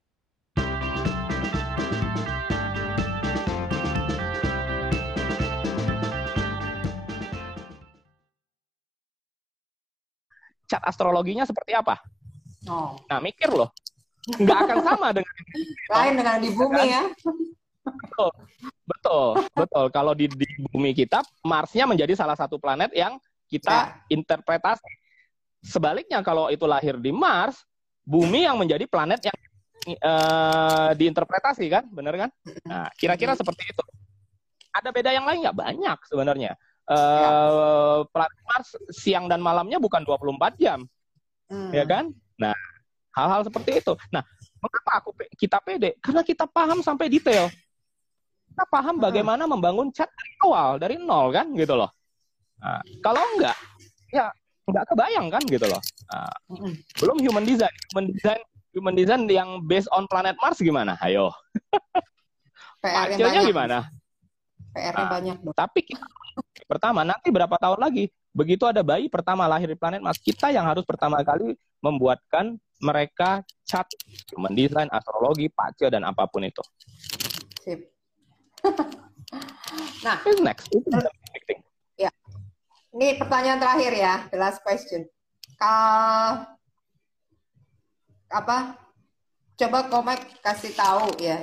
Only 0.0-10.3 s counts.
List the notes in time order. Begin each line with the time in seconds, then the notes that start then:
0.57 C2 G3 C4 E4 G4 E5 G5 C6, kick, snare, muted conga
0.80 G3 C4 E4 G4, snare, muted conga
0.94 C2 C4 E4 G4, snare
1.05 A4, kick, snare, high conga
1.29 C2 G3 C4 E4 G4, snare
1.41 G4, snare
1.53 C2 A4, kick, snare, muted conga
1.77 G3 C4 E4 G4, snare, high conga
1.91 A2 C4 E4 G4, snare
2.02 A4, kick, high conga
2.15 snare
2.26 C2 G4, snare, muted conga
2.50 G1 G3 A3 D4 G4 A4 D5 A5, kick, snare, muted conga
2.74 G3 A3 D4 G4 A4, snare, muted conga
2.87 G1 A3 D4 A4
2.98 A4, kick, snare, high conga
3.23 C2 G3 A3 D4 G4 A4, snare
3.35 G4, snare
3.47 F1 F3 C4 F4 A4 C5 F5, muted clean electric guitar stroke, kick, snare, muted conga
3.71 F3 C4 F4 G4 A4, snare, high conga, low conga
3.84 D2 C4 F4 A4, snare
3.95 A4, kick, high conga, low conga
4.09 snare
4.19 F1 G4, muted conga
4.33 snare
4.43 C2 G3 C4 E4 G4 C5 E5 G5, kick, snare, muted conga
4.67 G3 C4 E4 G4, muted conga
4.81 C2 C4 E4 G4
4.91 A4, kick, snare, high conga
5.16 C2 G3 C4 E4 G4, snare
5.29 G4, snare
5.39 C2 A4, kick, snare, muted conga
5.64 G3 C4 E4 G4, snare, high conga
5.77 A2 C4 E4 G4, snare
5.88 A4, kick, high conga
6.02 snare
6.12 C2 G4
6.26 snare
6.36 G1 A3 D4 G4 D5 A5, kick, snare, muted conga
6.60 A3 D4 G4, snare, muted conga
6.74 G1 D4 G4
6.84 muted clean electric guitar stroke, kick, snare, high conga
7.08 G1 A3 D4 G4, snare
7.21 G4, snare
7.32 F1 A3 C4 F4 A4 C5 F5, kick, snare
7.56 A3 C4 G4, snare, high conga, low conga
7.61 F4
7.70 D2 C4 F4, snare, high conga
7.81 A4, kick, high conga
7.94 snare, high conga
8.05 F1 G4, low conga
8.19 snare, low conga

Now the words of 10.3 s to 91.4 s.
Cat astrologinya seperti apa? Oh. Nah, mikir loh. Nggak akan sama dengan lain dengan di bumi ya. Betul, betul, betul. Kalau di, di bumi kita, Marsnya menjadi salah satu planet yang kita ya. interpretasi. Sebaliknya, kalau itu lahir di Mars, bumi yang menjadi planet yang uh, diinterpretasi kan, bener kan? Nah, kira-kira seperti itu ada beda yang lain nggak banyak sebenarnya. Uh, planet Mars siang dan malamnya bukan 24 jam. Hmm. Ya kan? Nah, hal-hal seperti itu. Nah, mengapa aku kita pede? Karena kita paham sampai detail. Kita paham hmm. bagaimana membangun chat dari awal, dari nol kan gitu loh. Nah, kalau enggak, ya enggak kebayang kan gitu loh. Nah, hmm. Belum human design. Human design human design yang based on planet Mars gimana? Ayo. Hasilnya gimana? PR-nya nah, banyak dong. Tapi kita, pertama nanti berapa tahun lagi begitu ada bayi pertama lahir di planet Mars, kita yang harus pertama kali membuatkan mereka cat human design, astrologi, pace dan apa pun itu. Sip. nah, Who's next. Ya. Ini pertanyaan terakhir ya, the last question. Kalau apa? Coba Komek kasih tahu ya.